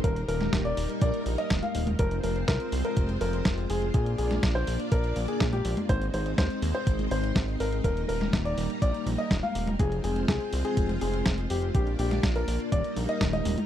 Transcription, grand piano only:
\new Staff \with { instrumentName = "Grand piano" } { \time 4/4 \key ees \major \tempo 4 = 123 bes'16 r16 bes'8 r16 d''8 r16 d''8 r16 ees''16 r16 f''8 r16 | bes'16 r16 bes'16 r16 bes'8 r16 bes'8 r16 bes'8. r16 aes'16 r16 | aes'16 r16 aes'8 r16 c''8 r16 bes'8 r16 aes'16 r16 g'8 r16 | c''16 r16 c''16 r16 c''8 r16 c''8 r16 c''8. r16 bes'16 r16 |
bes'16 r16 bes'8 r16 d''8 r16 d''8 r16 ees''16 r16 f''8 r16 | aes'16 r16 aes'16 r16 aes'8 r16 aes'8 r16 aes'8. r16 g'16 r16 | g'16 r16 g'8 r16 bes'8 r16 d''8 r16 ees''16 r16 ees''8 r16 | }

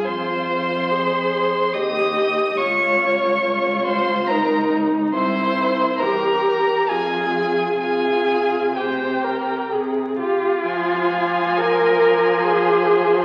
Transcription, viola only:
\new Staff \with { instrumentName = "Viola" } { \time 3/4 \key f \minor \tempo 4 = 70 f'4 aes'4 g'4 | f'4 f'4 ees'4 | e'4 g'4 f'4 | f'4 c''8 bes'8 aes'8 g'8 |
f2. | }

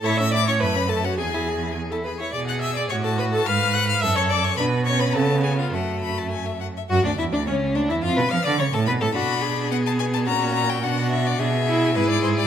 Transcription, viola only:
\new Staff \with { instrumentName = "Viola" } { \time 2/4 \key e \mixolydian \tempo 4 = 107 cis''16 e''16 d''16 cis''16 b'8 a'16 fis'16 | gis'4 r16 a'16 b'16 cis''16 | \key fis \minor d''16 fis''16 e''16 d''16 cis''16 a'16 b'16 a'16 | f''8 fis''16 f''16 e''16 cis''16 d''16 cis''16 |
b'8 cis''16 b'16 a'8 gis'16 eis'16 | fis'4. r8 | fis'16 d'16 e'16 d'16 cis'8 d'16 e'16 | f'16 b'16 f''16 d''16 cis''16 a'16 b'16 a'16 |
d'4 b4 | cis'4 d'4 | \key e \phrygian d'8 e'8 e'4 | }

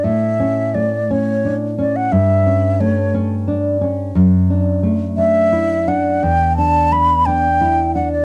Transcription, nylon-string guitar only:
\new Staff \with { instrumentName = "Nylon-string guitar" } { \time 6/8 \key a \mixolydian \tempo 4. = 58 a,8 cis'8 a8 cis'8 d'8 cis'8 | g,8 cis'8 a8 cis'8 d'8 cis'8 | fis,8 d'8 a8 d'8 e'8 d'8 | e,8 d'8 b8 d'8 e'8 d'8 | }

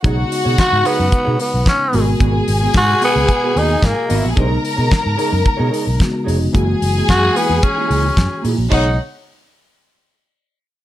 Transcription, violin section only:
\new Staff \with { instrumentName = "Violin section" } { \time 4/4 \key b \major \tempo 4 = 111 <fis' fis''>2. r8 <gis' gis''>8~ | <gis' gis''>2.~ <gis' gis''>16. r32 <dis' dis''>32 <e' e''>32 <fis' fis''>32 <gis' gis''>32 | <ais' ais''>2.~ <ais' ais''>8 r8 | <gis' gis''>2.~ <gis' gis''>8 r8 |
<dis' cis'' fis''>8 r2. r8 | }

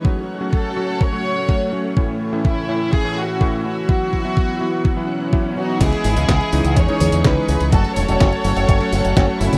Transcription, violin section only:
\new Staff \with { instrumentName = "Violin section" } { \time 4/4 \key cis \minor \tempo 4 = 125 r4 a'4 cis''2 | r4 e'4 gis'8 fis'4 fis'8~ | fis'2. r8 <dis' fis'>8 | <e' gis'>2 <gis' cis''>4 <gis' b'>4 |
<fis' a'>8 <a' cis''>2. <cis' e'>8 | }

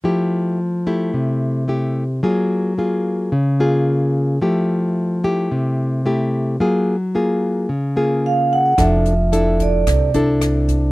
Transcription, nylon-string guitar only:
\new Staff \with { instrumentName = "Nylon-string guitar" } { \time 4/4 \key f \major \tempo 4 = 110 << { <a e' g'>4 r8 <a e' g'>4. <a e' g'>8 r8 | <bes f' aes'>4 <bes f' aes'>4 r8 <bes f' aes'>4. | <a e' g'>4. <a e' g'>4. <a e' g'>4 | <bes f' aes'>8 r8 <bes f' aes'>4 r8 <bes f' aes'>4. |
<d' e' a'>8 r8 <d' e' a'>4. <d' e' a'>4. | } \\ { f2 c2 | ges2 des2 | f2 c2 | ges2 des2 |
f2 c2 | } >> }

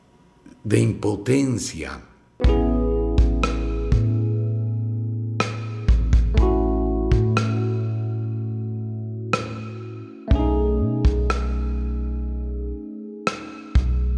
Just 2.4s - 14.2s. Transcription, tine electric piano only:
\new Staff \with { instrumentName = "Tine electric piano" } { \time 4/4 \key a \lydian \tempo 4 = 61 <b cis' e' gis'>1 | <a cis' e' fis'>1 | <a cis' d' dis' gis'>1 | }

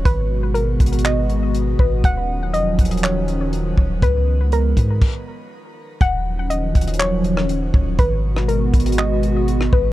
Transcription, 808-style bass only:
\new Staff \with { instrumentName = "808-style bass" } { \clef bass \time 4/4 \key ees \minor \tempo 4 = 121 aes,,4. aes,,2 aes,,8 | ees,,4 f,,16 ees,,16 ees,,2 ees,,8 | des,4. aes,8 r2 | ees,,4. ees,,2 ees,,8 |
aes,,4. aes,,2 aes,,8 | }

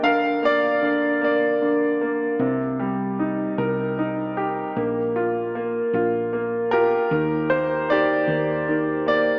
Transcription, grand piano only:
<<
  \new Staff \with { instrumentName = "Grand piano" } { \time 6/8 \key bes \major \tempo 4. = 51 << { f''8 d''4 d''4 r8 | r2. | r2 r8 bes'8~ | bes'8 c''8 d''4. d''8 | } \\ { bes'4. r4. | r2. | r2 r8 g'8~ | g'4 g'4. r8 | } >> }
  \new Staff \with { instrumentName = "Grand piano" } { \time 6/8 \key bes \major d8 bes8 d8 bes8 d8 bes8 | c8 g8 ees'8 bes'8 ees'8 g'8 | bes8 f'8 bes8 f'8 bes8 f'8 | ees8 bes8 ees8 bes8 ees8 bes8 | }
>>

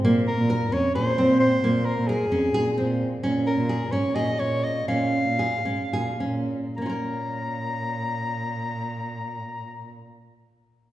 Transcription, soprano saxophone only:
\new Staff \with { instrumentName = "Soprano saxophone" } { \time 7/8 \key bes \minor \tempo 4 = 122 r8 bes'4 des''8 c''4 c''8~ | c''8 bes'8 aes'2 r8 | r8 bes'4 des''8 ees''8 des''8 ees''8 | f''2. r8 |
bes''2.~ bes''8~ | bes''2.~ bes''8 | }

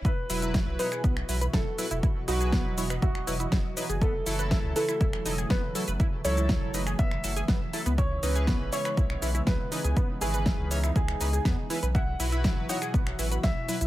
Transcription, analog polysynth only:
\new Staff \with { instrumentName = "Analog polysynth" } { \time 4/4 \key e \major \tempo 4 = 121 r8 <fis e' b'>4 <fis e' cis''>8 r8 <fis e' b'>8 r8 <fis e' b'>8 | r8 <fis e' b'>4 <fis e' cis''>8 r8 <fis e' b'>8 r8 <fis e' b'>8 | r8 <fis e' a'>4 <fis e' b'>8 r8 <fis e' a'>8 r8 <fis e' a'>8 | r8 <fis e' a'>4 <fis e' b'>8 r8 <fis e' a'>8 r8 <fis e' a'>8 |
r8 <e cis' b'>4 <e cis' cis''>8 r8 <e cis' b'>8 r8 <e cis' b'>8 | r8 <e cis' b'>4 <e cis' cis''>8 r8 <e cis' b'>8 r8 <e cis' b'>8 | r8 <fis e' b'>4 <fis e' cis''>8 r8 <fis e' b'>8 r8 <fis e' b'>8 | }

